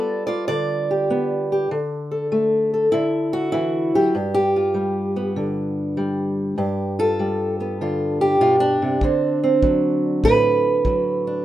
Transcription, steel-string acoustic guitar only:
0, 0, Header, 1, 2, 480
1, 0, Start_track
1, 0, Tempo, 609756
1, 1336, Time_signature, 4, 2, 24, 8
1, 9008, End_track
2, 0, Start_track
2, 0, Title_t, "Steel-string acoustic guitar"
2, 0, Program_c, 0, 25
2, 0, Note_on_c, 0, 55, 74
2, 0, Note_on_c, 0, 59, 70
2, 0, Note_on_c, 0, 65, 44
2, 0, Note_on_c, 0, 69, 81
2, 0, Note_on_c, 0, 74, 84
2, 201, Note_off_c, 0, 74, 0
2, 210, Note_on_c, 0, 74, 86
2, 213, Note_off_c, 0, 65, 0
2, 222, Note_on_c, 0, 65, 47
2, 367, Note_off_c, 0, 74, 0
2, 371, Note_off_c, 0, 69, 0
2, 376, Note_on_c, 0, 74, 105
2, 382, Note_on_c, 0, 50, 65
2, 714, Note_on_c, 0, 67, 47
2, 855, Note_off_c, 0, 59, 0
2, 868, Note_on_c, 0, 59, 69
2, 1185, Note_off_c, 0, 67, 0
2, 1197, Note_on_c, 0, 67, 51
2, 1316, Note_off_c, 0, 55, 0
2, 1319, Note_off_c, 0, 50, 0
2, 1319, Note_off_c, 0, 65, 0
2, 1323, Note_off_c, 0, 59, 0
2, 1327, Note_off_c, 0, 67, 0
2, 1348, Note_on_c, 0, 50, 78
2, 1665, Note_on_c, 0, 69, 43
2, 1824, Note_on_c, 0, 57, 64
2, 2140, Note_off_c, 0, 69, 0
2, 2154, Note_on_c, 0, 69, 46
2, 2294, Note_off_c, 0, 57, 0
2, 2295, Note_off_c, 0, 74, 0
2, 2297, Note_on_c, 0, 64, 87
2, 2301, Note_off_c, 0, 50, 0
2, 2312, Note_on_c, 0, 50, 67
2, 2623, Note_on_c, 0, 66, 88
2, 2762, Note_off_c, 0, 64, 0
2, 2771, Note_on_c, 0, 64, 89
2, 2784, Note_on_c, 0, 52, 68
2, 3100, Note_off_c, 0, 52, 0
2, 3104, Note_off_c, 0, 69, 0
2, 3112, Note_on_c, 0, 54, 64
2, 3112, Note_on_c, 0, 67, 78
2, 3244, Note_off_c, 0, 50, 0
2, 3253, Note_off_c, 0, 64, 0
2, 3259, Note_off_c, 0, 66, 0
2, 3264, Note_off_c, 0, 54, 0
2, 3264, Note_on_c, 0, 43, 75
2, 3410, Note_off_c, 0, 67, 0
2, 3420, Note_on_c, 0, 67, 90
2, 3591, Note_on_c, 0, 65, 46
2, 3733, Note_on_c, 0, 55, 63
2, 4065, Note_on_c, 0, 59, 43
2, 4222, Note_on_c, 0, 50, 67
2, 4377, Note_off_c, 0, 67, 0
2, 4691, Note_off_c, 0, 55, 0
2, 4701, Note_on_c, 0, 55, 65
2, 5159, Note_off_c, 0, 50, 0
2, 5159, Note_off_c, 0, 55, 0
2, 5160, Note_off_c, 0, 43, 0
2, 5161, Note_off_c, 0, 59, 0
2, 5164, Note_off_c, 0, 65, 0
2, 5177, Note_on_c, 0, 43, 77
2, 5181, Note_on_c, 0, 67, 50
2, 5498, Note_off_c, 0, 67, 0
2, 5502, Note_on_c, 0, 65, 47
2, 5507, Note_on_c, 0, 69, 100
2, 5663, Note_on_c, 0, 55, 63
2, 5986, Note_on_c, 0, 59, 47
2, 6139, Note_off_c, 0, 65, 0
2, 6149, Note_on_c, 0, 50, 64
2, 6153, Note_on_c, 0, 65, 50
2, 6461, Note_off_c, 0, 69, 0
2, 6464, Note_on_c, 0, 67, 85
2, 6611, Note_off_c, 0, 65, 0
2, 6615, Note_off_c, 0, 50, 0
2, 6618, Note_on_c, 0, 47, 66
2, 6621, Note_on_c, 0, 65, 89
2, 6768, Note_off_c, 0, 65, 0
2, 6771, Note_on_c, 0, 62, 91
2, 6938, Note_off_c, 0, 47, 0
2, 6944, Note_on_c, 0, 48, 71
2, 7078, Note_off_c, 0, 43, 0
2, 7081, Note_off_c, 0, 55, 0
2, 7082, Note_off_c, 0, 59, 0
2, 7100, Note_off_c, 0, 48, 0
2, 7101, Note_off_c, 0, 67, 0
2, 7106, Note_on_c, 0, 50, 75
2, 7116, Note_on_c, 0, 60, 53
2, 7424, Note_off_c, 0, 60, 0
2, 7428, Note_on_c, 0, 60, 49
2, 7581, Note_on_c, 0, 54, 65
2, 8066, Note_on_c, 0, 45, 69
2, 8068, Note_on_c, 0, 71, 108
2, 8216, Note_off_c, 0, 62, 0
2, 8536, Note_off_c, 0, 54, 0
2, 8545, Note_on_c, 0, 54, 62
2, 8874, Note_on_c, 0, 62, 49
2, 9004, Note_off_c, 0, 54, 0
2, 9005, Note_off_c, 0, 45, 0
2, 9005, Note_off_c, 0, 50, 0
2, 9006, Note_off_c, 0, 60, 0
2, 9008, Note_off_c, 0, 62, 0
2, 9008, Note_off_c, 0, 71, 0
2, 9008, End_track
0, 0, End_of_file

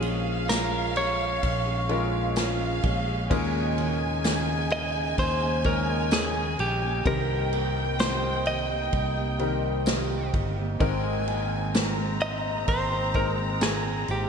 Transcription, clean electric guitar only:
0, 0, Header, 1, 2, 480
1, 0, Start_track
1, 0, Key_signature, -4, "major"
1, 0, Tempo, 937500
1, 1692, Time_signature, 4, 2, 24, 8
1, 7314, End_track
2, 0, Start_track
2, 0, Title_t, "Clean electric guitar"
2, 0, Program_c, 0, 27
2, 0, Note_on_c, 0, 68, 92
2, 253, Note_on_c, 0, 70, 81
2, 267, Note_off_c, 0, 68, 0
2, 495, Note_off_c, 0, 70, 0
2, 497, Note_on_c, 0, 73, 82
2, 1434, Note_off_c, 0, 73, 0
2, 2418, Note_on_c, 0, 75, 99
2, 2639, Note_off_c, 0, 75, 0
2, 2658, Note_on_c, 0, 72, 95
2, 2897, Note_on_c, 0, 70, 80
2, 2902, Note_off_c, 0, 72, 0
2, 3137, Note_off_c, 0, 70, 0
2, 3139, Note_on_c, 0, 68, 88
2, 3378, Note_off_c, 0, 68, 0
2, 3380, Note_on_c, 0, 67, 82
2, 3618, Note_off_c, 0, 67, 0
2, 3620, Note_on_c, 0, 70, 96
2, 4076, Note_off_c, 0, 70, 0
2, 4097, Note_on_c, 0, 72, 86
2, 4318, Note_off_c, 0, 72, 0
2, 4337, Note_on_c, 0, 75, 92
2, 5274, Note_off_c, 0, 75, 0
2, 6255, Note_on_c, 0, 75, 99
2, 6493, Note_off_c, 0, 75, 0
2, 6495, Note_on_c, 0, 72, 96
2, 6735, Note_on_c, 0, 70, 86
2, 6741, Note_off_c, 0, 72, 0
2, 6800, Note_off_c, 0, 70, 0
2, 6978, Note_on_c, 0, 68, 88
2, 7222, Note_off_c, 0, 68, 0
2, 7225, Note_on_c, 0, 67, 76
2, 7314, Note_off_c, 0, 67, 0
2, 7314, End_track
0, 0, End_of_file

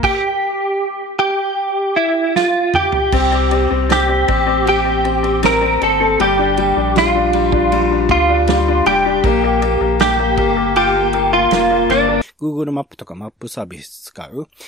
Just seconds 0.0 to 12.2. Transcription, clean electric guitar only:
0, 0, Header, 1, 2, 480
1, 0, Start_track
1, 0, Tempo, 772201
1, 20, Time_signature, 4, 2, 24, 8
1, 2900, Tempo, 760456
1, 7666, End_track
2, 0, Start_track
2, 0, Title_t, "Clean electric guitar"
2, 0, Program_c, 0, 27
2, 25, Note_on_c, 0, 67, 92
2, 710, Note_off_c, 0, 67, 0
2, 740, Note_on_c, 0, 67, 94
2, 1221, Note_on_c, 0, 64, 87
2, 1434, Note_off_c, 0, 67, 0
2, 1466, Note_off_c, 0, 64, 0
2, 1468, Note_on_c, 0, 65, 93
2, 1709, Note_on_c, 0, 67, 97
2, 1713, Note_off_c, 0, 65, 0
2, 2429, Note_off_c, 0, 67, 0
2, 2437, Note_on_c, 0, 67, 91
2, 2905, Note_off_c, 0, 67, 0
2, 2912, Note_on_c, 0, 67, 92
2, 3364, Note_off_c, 0, 67, 0
2, 3399, Note_on_c, 0, 70, 103
2, 3617, Note_off_c, 0, 70, 0
2, 3636, Note_on_c, 0, 69, 101
2, 3855, Note_off_c, 0, 69, 0
2, 3875, Note_on_c, 0, 67, 89
2, 4358, Note_off_c, 0, 67, 0
2, 4360, Note_on_c, 0, 65, 98
2, 5067, Note_off_c, 0, 65, 0
2, 5075, Note_on_c, 0, 65, 100
2, 5549, Note_off_c, 0, 65, 0
2, 5551, Note_on_c, 0, 67, 109
2, 6265, Note_off_c, 0, 67, 0
2, 6272, Note_on_c, 0, 67, 96
2, 6743, Note_off_c, 0, 67, 0
2, 6751, Note_on_c, 0, 67, 99
2, 7105, Note_off_c, 0, 67, 0
2, 7108, Note_on_c, 0, 65, 93
2, 7472, Note_on_c, 0, 62, 87
2, 7476, Note_off_c, 0, 65, 0
2, 7666, Note_off_c, 0, 62, 0
2, 7666, End_track
0, 0, End_of_file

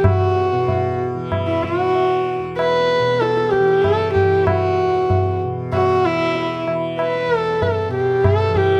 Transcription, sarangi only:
0, 0, Header, 1, 2, 480
1, 0, Start_track
1, 0, Tempo, 629591
1, 39, Time_signature, 7, 2, 24, 8
1, 6705, End_track
2, 0, Start_track
2, 0, Title_t, "Sarangi"
2, 0, Program_c, 0, 110
2, 37, Note_on_c, 0, 66, 82
2, 764, Note_off_c, 0, 66, 0
2, 1125, Note_on_c, 0, 64, 71
2, 1250, Note_on_c, 0, 66, 82
2, 1261, Note_off_c, 0, 64, 0
2, 1852, Note_off_c, 0, 66, 0
2, 1968, Note_on_c, 0, 71, 93
2, 2441, Note_on_c, 0, 69, 87
2, 2453, Note_off_c, 0, 71, 0
2, 2674, Note_on_c, 0, 67, 77
2, 2686, Note_off_c, 0, 69, 0
2, 2916, Note_on_c, 0, 69, 89
2, 2928, Note_off_c, 0, 67, 0
2, 3150, Note_off_c, 0, 69, 0
2, 3155, Note_on_c, 0, 67, 72
2, 3402, Note_on_c, 0, 66, 80
2, 3413, Note_off_c, 0, 67, 0
2, 4128, Note_off_c, 0, 66, 0
2, 4377, Note_on_c, 0, 66, 94
2, 4612, Note_on_c, 0, 64, 94
2, 4624, Note_off_c, 0, 66, 0
2, 5091, Note_off_c, 0, 64, 0
2, 5338, Note_on_c, 0, 71, 78
2, 5620, Note_off_c, 0, 71, 0
2, 5620, Note_on_c, 0, 69, 78
2, 5814, Note_off_c, 0, 69, 0
2, 5814, Note_on_c, 0, 69, 66
2, 6049, Note_off_c, 0, 69, 0
2, 6053, Note_on_c, 0, 67, 68
2, 6293, Note_on_c, 0, 69, 81
2, 6304, Note_off_c, 0, 67, 0
2, 6530, Note_on_c, 0, 67, 70
2, 6542, Note_off_c, 0, 69, 0
2, 6705, Note_off_c, 0, 67, 0
2, 6705, End_track
0, 0, End_of_file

